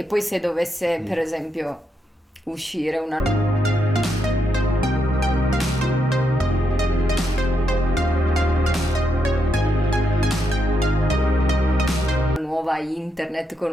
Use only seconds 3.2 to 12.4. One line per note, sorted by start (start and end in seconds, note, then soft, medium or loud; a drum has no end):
3.20 4.80 F4 medium
3.20 6.36 C5 medium
3.24 4.81 G#1 medium
3.24 6.36 D#3 medium
3.24 3.92 F3 medium
3.24 4.81 G#3 medium
3.24 3.92 A#3 medium
3.24 4.81 C4 medium
3.24 3.93 C4 medium
3.24 4.81 D#4 medium
3.24 3.93 D#4 medium
3.24 4.81 F4 medium
3.24 4.81 G#4 medium
3.24 3.94 G#4 loud
3.24 4.81 D#5 medium
3.24 3.56 F5 medium
3.65 3.87 F5 medium
3.94 4.21 F3 medium
3.94 4.22 A#3 medium
3.94 4.22 C4 medium
3.94 4.22 D#4 medium
3.94 4.22 F4 loud
3.94 4.17 F5 medium
4.04 snare loud
4.04 clap medium
4.22 4.80 F3 medium
4.22 4.80 A#3 medium
4.22 4.81 C4 medium
4.22 4.81 D#4 medium
4.22 4.82 C5 loud
4.22 4.46 D#5 loud
4.54 4.76 C5 loud
4.81 6.38 C2 medium
4.81 5.49 G3 medium
4.81 5.49 A#3 medium
4.81 6.38 A#3 medium
4.81 6.38 C4 medium
4.81 5.50 C4 medium
4.81 6.38 D#4 medium
4.81 5.50 D#4 medium
4.81 6.38 G4 medium
4.81 6.38 G4 loud
4.81 5.51 G4 medium
4.81 6.38 A#4 medium
4.81 6.38 D#5 medium
4.81 5.13 G5 loud
5.22 5.45 G5 medium
5.51 5.79 G3 medium
5.51 5.79 A#3 medium
5.51 5.79 C4 medium
5.51 5.80 D#4 medium
5.51 5.80 G4 loud
5.51 5.74 F5 medium
5.61 snare loud
5.61 clap medium
5.80 5.89 G3 medium
5.80 5.89 A#3 medium
5.80 5.89 C4 medium
5.80 5.89 D#4 medium
5.80 5.90 F4 loud
5.80 6.03 C5 loud
5.90 6.37 G3 medium
5.90 6.37 A#3 medium
5.90 6.38 C4 medium
5.90 6.38 D#4 medium
5.90 6.39 G4 loud
6.12 6.33 C5 medium
6.40 7.95 F1 medium
6.40 7.95 F3 medium
6.40 7.95 G#3 medium
6.40 7.95 C4 medium
6.40 7.95 D#4 medium
6.40 6.50 D#4 medium
6.40 7.95 F4 medium
6.40 7.95 G4 medium
6.40 7.95 G#4 medium
6.40 7.95 D#5 medium
6.40 6.70 D#5 medium
6.40 7.95 G5 medium
6.51 7.18 D#4 medium
6.60 6.76 G4 medium
6.70 6.79 G#4 medium
6.79 7.16 G#4 medium
6.79 7.01 D#5 loud
6.90 6.99 C5 medium
6.99 7.68 C5 medium
7.09 7.37 G4 medium
7.09 7.31 D#5 medium
7.18 7.29 D#4 medium
7.18 snare loud
7.18 clap medium
7.29 7.96 D#4 loud
7.38 7.54 G4 medium
7.38 7.60 C5 medium
7.48 7.57 G#4 medium
7.58 7.94 G#4 medium
7.68 7.77 C5 medium
7.68 7.90 C5 medium
7.77 8.46 C5 medium
7.88 8.16 G4 medium
7.97 9.52 D#1 medium
7.97 9.52 C#3 medium
7.97 9.52 G3 medium
7.97 9.51 C#4 medium
7.97 8.07 D#4 medium
7.97 11.07 F4 loud
7.97 9.51 F4 medium
7.97 9.51 G4 medium
7.97 9.52 C5 medium
7.97 9.51 C5 medium
7.97 9.51 D#5 medium
7.97 8.27 F5 medium
8.07 8.75 D#4 loud
8.16 8.66 G4 medium
8.27 8.36 A#4 medium
8.36 9.05 A#4 medium
8.36 8.58 F5 medium
8.47 8.55 C5 medium
8.55 9.25 C5 loud
8.66 8.95 G4 medium
8.66 8.88 F5 medium
8.75 8.85 D#4 medium
8.75 snare loud
8.75 clap medium
8.86 9.53 D#4 medium
8.95 9.44 G4 medium
8.95 9.17 D#5 medium
9.05 9.14 A#4 medium
9.15 11.27 A#4 medium
9.25 9.34 C5 medium
9.25 9.47 C#5 medium
9.34 9.84 C5 medium
9.45 9.79 G4 medium
9.53 11.09 G#1 medium
9.53 11.09 D#3 medium
9.53 11.09 G#3 medium
9.53 11.09 C4 medium
9.53 11.08 C4 medium
9.53 11.08 D#4 medium
9.53 9.64 D#4 medium
9.53 11.08 F4 medium
9.53 11.08 G#4 medium
9.53 11.08 D#5 medium
9.53 9.84 G#5 loud
9.64 10.31 D#4 medium
9.73 10.23 G#4 medium
9.84 9.92 C5 medium
9.93 10.62 C5 medium
9.93 10.15 G#5 medium
10.03 10.12 D#5 medium
10.12 10.81 D#5 medium
10.23 10.51 G#4 medium
10.23 10.45 G#5 medium
10.32 snare loud
10.32 clap medium
10.42 11.10 D#4 loud
10.51 11.01 G#4 medium
10.51 10.74 G5 medium
10.62 10.71 C5 medium
10.71 11.40 C5 medium
10.82 10.90 D#5 medium
10.82 11.04 F5 loud
10.91 11.60 D#5 medium
11.01 12.36 G#4 medium
11.10 12.36 C2 medium
11.10 12.36 D#3 medium
11.10 12.36 A#3 medium
11.10 12.36 C4 medium
11.10 11.21 D#4 medium
11.10 12.36 D#4 medium
11.10 12.36 G4 medium
11.10 12.36 A#4 medium
11.10 11.40 D#5 loud
11.10 12.36 D#5 medium
11.21 11.89 D#4 loud
11.30 11.80 A#4 medium
11.41 11.49 C5 medium
11.49 12.36 C5 medium
11.49 11.72 D#5 medium
11.60 11.69 D#5 medium
11.69 12.36 D#5 loud
11.80 12.08 A#4 medium
11.80 12.02 D#5 medium
11.89 11.99 D#4 medium
11.89 snare loud
11.89 clap medium
12.00 12.19 D#4 medium
12.08 12.36 A#4 medium
12.08 12.31 C5 loud
12.19 12.28 D#4 medium
12.28 12.36 D#4 medium